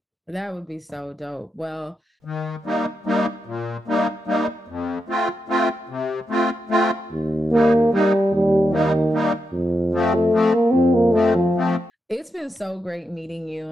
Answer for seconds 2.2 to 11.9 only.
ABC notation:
X:1
M:3/4
L:1/8
Q:"Swing" 1/4=148
K:Eb
V:1 name="Accordion"
E,2 [G,B,E] z [G,B,E] z | B,,2 [G,B,E] z [G,B,E] z | F,,2 [=A,CF] z [A,CF] z | C,2 [=A,CF] z [A,CF] z |
z2 [G,B,E] z [G,B,E] z | z2 [G,B,E] z [G,B,E] z | z2 [F,=A,C] z [F,A,C] z | z2 [F,=A,C] z [F,A,C] z |]
V:2 name="Euphonium"
z6 | z6 | z6 | z6 |
z2 B,2 G,2 | G,2 E,3 z | z2 F, =A,2 B, | C B, =A, F,2 z |]
V:3 name="Tuba" clef=bass
z6 | z6 | z6 | z6 |
E,,6 | E,,6 | F,,6 | F,,6 |]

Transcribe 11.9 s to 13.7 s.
it's been so great meeting you.